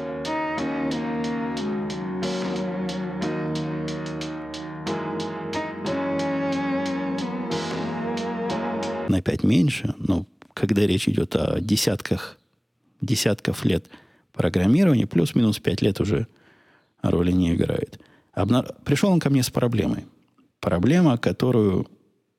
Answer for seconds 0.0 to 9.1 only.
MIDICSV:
0, 0, Header, 1, 5, 480
1, 0, Start_track
1, 0, Tempo, 659341
1, 1626, Time_signature, 4, 2, 24, 8
1, 6611, End_track
2, 0, Start_track
2, 0, Title_t, "Ambient pad"
2, 0, Program_c, 0, 92
2, 0, Note_on_c, 0, 51, 73
2, 0, Note_on_c, 0, 61, 65
2, 0, Note_on_c, 0, 66, 82
2, 1603, Note_off_c, 0, 61, 0
2, 1621, Note_on_c, 0, 63, 67
2, 3515, Note_off_c, 0, 51, 0
2, 3516, Note_off_c, 0, 66, 0
2, 3524, Note_off_c, 0, 63, 0
2, 3540, Note_on_c, 0, 70, 80
2, 3543, Note_on_c, 0, 52, 67
2, 3543, Note_on_c, 0, 54, 70
2, 6611, Note_off_c, 0, 52, 0
2, 6611, Note_off_c, 0, 54, 0
2, 6611, Note_off_c, 0, 70, 0
2, 6611, End_track
3, 0, Start_track
3, 0, Title_t, "Cello"
3, 0, Program_c, 1, 42
3, 194, Note_on_c, 1, 63, 91
3, 430, Note_on_c, 1, 61, 89
3, 441, Note_off_c, 1, 63, 0
3, 680, Note_on_c, 1, 58, 90
3, 691, Note_off_c, 1, 61, 0
3, 1167, Note_on_c, 1, 56, 86
3, 1177, Note_off_c, 1, 58, 0
3, 1405, Note_on_c, 1, 54, 86
3, 1416, Note_off_c, 1, 56, 0
3, 2835, Note_off_c, 1, 54, 0
3, 4036, Note_on_c, 1, 63, 88
3, 4142, Note_off_c, 1, 63, 0
3, 4278, Note_on_c, 1, 61, 107
3, 5248, Note_on_c, 1, 59, 86
3, 5259, Note_off_c, 1, 61, 0
3, 5490, Note_on_c, 1, 58, 89
3, 5501, Note_off_c, 1, 59, 0
3, 6611, Note_off_c, 1, 58, 0
3, 6611, End_track
4, 0, Start_track
4, 0, Title_t, "Upright piano"
4, 0, Program_c, 2, 0
4, 0, Control_c, 2, 64, 127
4, 0, Note_on_c, 2, 39, 77
4, 0, Note_on_c, 2, 54, 70
4, 0, Note_on_c, 2, 58, 68
4, 0, Note_on_c, 2, 61, 81
4, 395, Note_off_c, 2, 39, 0
4, 397, Note_off_c, 2, 54, 0
4, 400, Note_off_c, 2, 58, 0
4, 401, Note_off_c, 2, 61, 0
4, 415, Note_on_c, 2, 39, 87
4, 421, Note_on_c, 2, 54, 76
4, 428, Note_on_c, 2, 58, 77
4, 433, Note_on_c, 2, 63, 91
4, 1594, Note_off_c, 2, 39, 0
4, 1597, Note_off_c, 2, 54, 0
4, 1601, Note_off_c, 2, 58, 0
4, 1603, Note_off_c, 2, 63, 0
4, 1615, Note_on_c, 2, 39, 76
4, 1622, Note_on_c, 2, 54, 73
4, 1626, Note_on_c, 2, 58, 68
4, 1632, Note_on_c, 2, 61, 84
4, 2314, Note_off_c, 2, 39, 0
4, 2318, Note_off_c, 2, 54, 0
4, 2320, Note_off_c, 2, 58, 0
4, 2323, Note_off_c, 2, 61, 0
4, 2336, Note_on_c, 2, 39, 86
4, 2341, Note_on_c, 2, 54, 79
4, 2347, Note_on_c, 2, 58, 81
4, 2351, Note_on_c, 2, 63, 93
4, 3515, Note_off_c, 2, 39, 0
4, 3517, Note_off_c, 2, 54, 0
4, 3520, Note_off_c, 2, 58, 0
4, 3522, Note_off_c, 2, 63, 0
4, 3539, Note_on_c, 2, 42, 77
4, 3543, Note_on_c, 2, 52, 74
4, 3548, Note_on_c, 2, 56, 75
4, 3554, Note_on_c, 2, 58, 82
4, 3556, Control_c, 2, 64, 0
4, 3699, Control_c, 2, 64, 127
4, 4236, Note_off_c, 2, 42, 0
4, 4238, Note_off_c, 2, 52, 0
4, 4241, Note_off_c, 2, 56, 0
4, 4244, Note_off_c, 2, 58, 0
4, 4255, Note_on_c, 2, 42, 87
4, 4263, Note_on_c, 2, 52, 83
4, 4269, Note_on_c, 2, 56, 78
4, 4273, Note_on_c, 2, 61, 98
4, 5434, Note_off_c, 2, 42, 0
4, 5439, Note_off_c, 2, 52, 0
4, 5442, Note_off_c, 2, 56, 0
4, 5443, Note_off_c, 2, 61, 0
4, 5458, Note_on_c, 2, 42, 77
4, 5464, Note_on_c, 2, 52, 73
4, 5470, Note_on_c, 2, 56, 71
4, 5473, Note_on_c, 2, 58, 88
4, 6156, Note_off_c, 2, 42, 0
4, 6159, Note_off_c, 2, 52, 0
4, 6162, Note_off_c, 2, 56, 0
4, 6163, Note_off_c, 2, 58, 0
4, 6179, Note_on_c, 2, 42, 84
4, 6183, Note_on_c, 2, 52, 80
4, 6191, Note_on_c, 2, 56, 80
4, 6195, Note_on_c, 2, 61, 95
4, 6611, Note_off_c, 2, 42, 0
4, 6611, Note_off_c, 2, 52, 0
4, 6611, Note_off_c, 2, 56, 0
4, 6611, Note_off_c, 2, 61, 0
4, 6611, End_track
5, 0, Start_track
5, 0, Title_t, "Drums"
5, 181, Note_on_c, 9, 42, 84
5, 253, Note_off_c, 9, 42, 0
5, 423, Note_on_c, 9, 42, 61
5, 495, Note_off_c, 9, 42, 0
5, 666, Note_on_c, 9, 42, 75
5, 738, Note_off_c, 9, 42, 0
5, 904, Note_on_c, 9, 42, 55
5, 976, Note_off_c, 9, 42, 0
5, 1142, Note_on_c, 9, 42, 76
5, 1215, Note_off_c, 9, 42, 0
5, 1382, Note_on_c, 9, 42, 59
5, 1455, Note_off_c, 9, 42, 0
5, 1622, Note_on_c, 9, 46, 75
5, 1695, Note_off_c, 9, 46, 0
5, 1763, Note_on_c, 9, 38, 44
5, 1836, Note_off_c, 9, 38, 0
5, 1863, Note_on_c, 9, 42, 57
5, 1936, Note_off_c, 9, 42, 0
5, 2104, Note_on_c, 9, 42, 77
5, 2176, Note_off_c, 9, 42, 0
5, 2345, Note_on_c, 9, 42, 60
5, 2418, Note_off_c, 9, 42, 0
5, 2586, Note_on_c, 9, 42, 73
5, 2659, Note_off_c, 9, 42, 0
5, 2825, Note_on_c, 9, 42, 61
5, 2898, Note_off_c, 9, 42, 0
5, 2956, Note_on_c, 9, 42, 33
5, 3029, Note_off_c, 9, 42, 0
5, 3066, Note_on_c, 9, 42, 79
5, 3139, Note_off_c, 9, 42, 0
5, 3304, Note_on_c, 9, 42, 55
5, 3377, Note_off_c, 9, 42, 0
5, 3544, Note_on_c, 9, 42, 80
5, 3617, Note_off_c, 9, 42, 0
5, 3784, Note_on_c, 9, 42, 60
5, 3856, Note_off_c, 9, 42, 0
5, 4026, Note_on_c, 9, 42, 81
5, 4099, Note_off_c, 9, 42, 0
5, 4268, Note_on_c, 9, 42, 57
5, 4341, Note_off_c, 9, 42, 0
5, 4509, Note_on_c, 9, 42, 79
5, 4582, Note_off_c, 9, 42, 0
5, 4750, Note_on_c, 9, 42, 59
5, 4822, Note_off_c, 9, 42, 0
5, 4991, Note_on_c, 9, 42, 78
5, 5064, Note_off_c, 9, 42, 0
5, 5229, Note_on_c, 9, 42, 61
5, 5302, Note_off_c, 9, 42, 0
5, 5470, Note_on_c, 9, 46, 75
5, 5543, Note_off_c, 9, 46, 0
5, 5613, Note_on_c, 9, 38, 46
5, 5686, Note_off_c, 9, 38, 0
5, 5950, Note_on_c, 9, 42, 79
5, 6023, Note_off_c, 9, 42, 0
5, 6186, Note_on_c, 9, 42, 58
5, 6259, Note_off_c, 9, 42, 0
5, 6426, Note_on_c, 9, 42, 76
5, 6499, Note_off_c, 9, 42, 0
5, 6611, End_track
0, 0, End_of_file